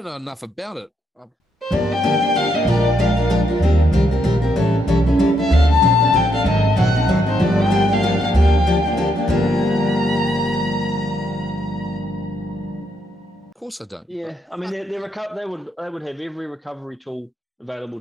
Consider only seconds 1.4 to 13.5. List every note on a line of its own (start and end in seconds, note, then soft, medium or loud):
1.61 1.75 C5 medium
1.71 2.47 G1 medium
1.71 1.91 D3 medium
1.71 1.91 F3 medium
1.71 1.91 A#3 medium
1.71 1.91 D4 medium
1.71 1.92 G4 medium
1.71 1.93 D5 medium
1.92 2.38 G5 loud
2.04 2.14 D3 medium
2.04 2.14 F3 medium
2.04 2.14 A#3 medium
2.04 2.14 D4 medium
2.04 2.14 G4 medium
2.22 2.34 A#3 soft
2.22 2.34 D4 soft
2.22 2.34 G4 medium
2.35 2.45 D3 medium
2.35 2.46 F3 medium
2.35 2.46 A#3 medium
2.35 2.46 D4 medium
2.35 2.46 G4 medium
2.35 2.56 F5 medium
2.54 2.67 A#3 soft
2.54 2.66 D4 soft
2.54 2.66 G4 soft
2.54 2.69 D#5 medium
2.65 3.41 A#1 medium
2.65 2.86 F3 medium
2.65 2.86 G#3 medium
2.65 2.86 D4 medium
2.65 2.86 F4 medium
2.65 2.87 A#4 medium
2.65 3.02 D5 medium
2.99 3.09 F3 medium
2.99 3.09 G#3 medium
2.99 3.09 D4 medium
2.99 3.09 F4 medium
2.99 3.09 A#4 medium
2.99 3.30 F5 medium
3.17 3.29 D4 soft
3.17 3.30 F4 medium
3.17 3.29 A#4 medium
3.30 3.40 F3 medium
3.30 3.40 G#3 medium
3.30 3.40 D4 medium
3.30 3.41 F4 medium
3.30 3.41 A#4 medium
3.48 3.62 D4 soft
3.48 3.61 F4 soft
3.48 3.60 A#4 medium
3.60 3.85 D#2 medium
3.60 3.81 D#3 medium
3.60 3.81 G3 medium
3.60 3.81 C4 medium
3.60 3.82 G4 medium
3.64 3.82 A#4 medium
3.92 4.19 C2 medium
3.92 4.03 D#3 medium
3.92 4.03 G3 medium
3.92 4.03 C4 medium
3.92 4.04 G4 medium
3.92 4.03 A#4 medium
4.11 4.23 C4 soft
4.11 4.24 G4 soft
4.11 4.24 A#4 medium
4.23 4.50 A#1 medium
4.23 4.34 D#3 medium
4.23 4.34 G3 medium
4.23 4.34 C4 medium
4.23 4.35 G4 medium
4.23 4.35 A#4 medium
4.42 4.56 C4 soft
4.42 4.55 G4 soft
4.42 4.55 A#4 soft
4.56 4.81 A1 medium
4.56 4.75 E3 medium
4.56 4.75 G3 medium
4.56 4.75 C#4 medium
4.56 4.75 E4 medium
4.56 4.76 A4 medium
4.87 5.14 B1 medium
4.87 4.98 E3 medium
4.87 4.98 G3 medium
4.87 4.98 C#4 medium
4.87 4.98 E4 medium
4.87 4.98 A4 medium
5.06 5.19 C#4 soft
5.06 5.19 E4 soft
5.06 5.18 A4 soft
5.18 5.45 C#2 medium
5.18 5.29 E3 medium
5.18 5.29 G3 medium
5.18 5.30 C#4 medium
5.18 5.30 E4 medium
5.18 5.30 A4 medium
5.38 5.51 C#4 soft
5.38 5.51 E4 soft
5.38 5.50 A4 soft
5.38 5.54 E5 medium
5.50 5.75 D2 medium
5.50 5.70 D3 medium
5.50 5.70 F3 medium
5.50 5.70 C4 medium
5.50 5.71 D4 medium
5.50 5.71 A4 medium
5.50 5.70 F5 medium
5.71 6.17 A5 medium
5.82 6.09 A#1 medium
5.82 5.92 D3 medium
5.82 5.93 F3 medium
5.82 5.93 C4 medium
5.82 5.93 D4 medium
5.82 5.93 A4 medium
6.00 6.13 C4 soft
6.00 6.13 D4 soft
6.00 6.13 A4 medium
6.13 6.40 A1 medium
6.13 6.24 D3 medium
6.13 6.24 F3 medium
6.13 6.24 C4 medium
6.13 6.24 D4 medium
6.13 6.24 A4 medium
6.13 6.33 G5 medium
6.32 6.45 C4 soft
6.32 6.45 D4 soft
6.32 6.45 A4 soft
6.32 6.45 F5 medium
6.44 6.70 G#1 medium
6.44 6.65 D#3 medium
6.44 6.65 F#3 medium
6.44 6.65 C4 medium
6.44 6.65 D#4 medium
6.44 6.65 G#4 medium
6.44 6.75 D#5 medium
6.76 7.03 A#1 medium
6.76 6.87 D#3 medium
6.76 6.87 F#3 medium
6.76 6.87 C4 medium
6.76 6.87 D#4 medium
6.76 6.87 G#4 medium
6.76 7.07 F#5 medium
6.95 7.08 C4 soft
6.95 7.08 D#4 soft
6.95 7.07 G#4 soft
7.08 7.35 G#1 medium
7.08 7.19 D#3 medium
7.08 7.19 F#3 medium
7.08 7.19 C4 medium
7.08 7.19 D#4 medium
7.08 7.19 G#4 medium
7.26 7.40 C4 soft
7.26 7.40 D#4 soft
7.26 7.39 G#4 soft
7.26 7.44 C5 medium
7.39 8.15 G1 medium
7.39 7.59 D3 medium
7.39 7.59 F3 medium
7.39 7.59 A#3 medium
7.39 7.59 D4 medium
7.39 7.60 G4 medium
7.39 7.62 D5 medium
7.61 7.94 G5 medium
7.70 7.81 D3 medium
7.70 7.82 F3 medium
7.70 7.82 A#3 medium
7.70 7.82 D4 medium
7.70 7.82 G4 medium
7.89 8.02 A#3 soft
7.89 8.02 D4 soft
7.89 8.02 G4 medium
7.89 8.22 F5 medium
8.03 8.13 D3 medium
8.03 8.13 F3 medium
8.03 8.14 A#3 medium
8.03 8.14 D4 medium
8.03 8.14 G4 medium
8.21 8.34 A#3 soft
8.21 8.34 D4 soft
8.21 8.34 G4 medium
8.21 8.29 F5 medium
8.33 9.09 D2 medium
8.33 8.54 D3 medium
8.33 8.54 F3 medium
8.33 8.54 A#3 medium
8.33 8.54 D4 medium
8.33 8.54 G4 medium
8.33 9.13 G5 medium
8.66 8.76 D3 medium
8.66 8.77 F3 medium
8.66 8.77 A#3 medium
8.66 8.77 D4 medium
8.66 8.77 G4 medium
8.86 8.96 A#3 soft
8.86 8.97 D4 soft
8.86 8.97 G4 soft
8.97 9.08 D3 medium
8.97 9.08 F3 medium
8.97 9.08 A#3 medium
8.97 9.08 D4 medium
8.97 9.08 G4 medium
9.16 9.29 A#3 soft
9.16 9.29 D4 soft
9.16 9.28 G4 soft
9.28 12.63 G1 medium
9.28 12.78 G2 medium
9.28 12.79 D3 medium
9.28 12.80 F3 medium
9.28 12.80 A#3 medium
9.28 12.80 D4 medium
9.28 12.81 G4 medium
9.28 11.94 A#5 medium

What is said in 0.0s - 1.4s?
know enough about it. Of